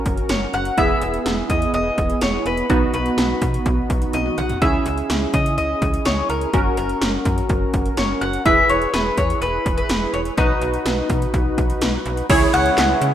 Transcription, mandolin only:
0.29 0.54 C#5 medium
0.54 0.78 F#5 loud
0.78 1.50 E5 loud
1.50 1.73 D#5 medium
1.74 2.22 D#5 medium
2.22 2.46 C#5 medium
2.46 2.93 B4 medium
2.94 3.86 B4 medium
4.14 4.38 D#5 medium
4.38 4.62 F#5 medium
4.62 5.33 E5 loud
5.34 5.56 D#5 medium
5.58 6.05 D#5 medium
6.05 6.29 C#5 medium
6.30 6.76 A#4 medium
6.77 7.69 A#4 medium
7.97 8.22 C#5 medium
8.21 8.45 F#5 loud
8.46 8.70 E5 loud
8.69 8.93 C#5 medium
8.93 9.17 B4 medium
9.18 9.41 C#5 medium
9.41 9.76 B4 medium
9.77 10.13 B4 medium
10.14 10.20 C#5 medium
10.37 12.02 D#5 medium
12.54 13.14 F#5 loud

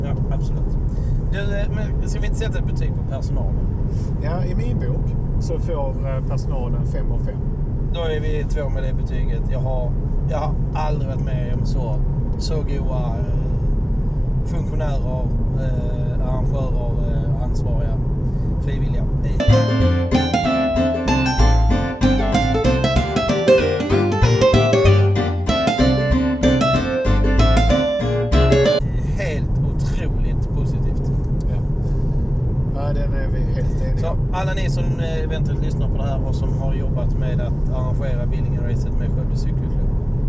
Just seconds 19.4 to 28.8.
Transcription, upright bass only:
19.48 19.79 A2 medium
19.79 20.10 F2 medium
20.11 20.42 E2 medium
20.43 20.73 D2 medium
20.74 21.05 E2 medium
21.06 21.36 C2 medium
21.38 21.68 A1 medium
21.69 21.87 F1 medium
21.88 muted upright bass stroke soft
22.01 22.31 G1 medium
22.32 22.63 A1 medium
22.64 22.94 C2 medium
22.95 23.26 D2 medium
23.26 23.57 E2 medium
23.58 23.89 F2 medium
23.90 24.20 G2 medium
24.22 24.39 A#2 medium
24.40 muted upright bass stroke soft
24.53 24.83 A2 medium
24.84 25.15 G2 medium
25.16 25.46 F2 medium
25.47 25.78 D2 medium
25.79 26.10 C2 loud
26.10 26.41 D2 medium
26.41 26.72 C2 loud
26.73 26.91 F1 medium
26.92 muted upright bass stroke soft
27.05 27.36 G1 medium
27.36 27.67 A1 medium
27.68 27.99 D2 medium
27.99 28.30 A#1 medium
28.31 28.62 C2 medium
28.63 28.79 D2 medium

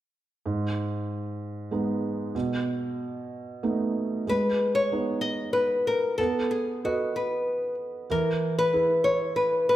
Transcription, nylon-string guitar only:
4.29 4.74 B4 medium
4.75 5.21 C#5 medium
5.21 5.53 D#5 medium
5.53 5.87 B4 medium
5.87 6.16 A#4 medium
6.18 6.51 A4 medium
6.51 6.83 G#4 medium
6.85 7.13 F#4 medium
7.16 7.74 B4 medium
8.11 8.58 A#4 medium
8.59 9.04 B4 medium
9.04 9.34 C#5 medium
9.36 9.68 B4 medium
9.69 9.76 B4 medium

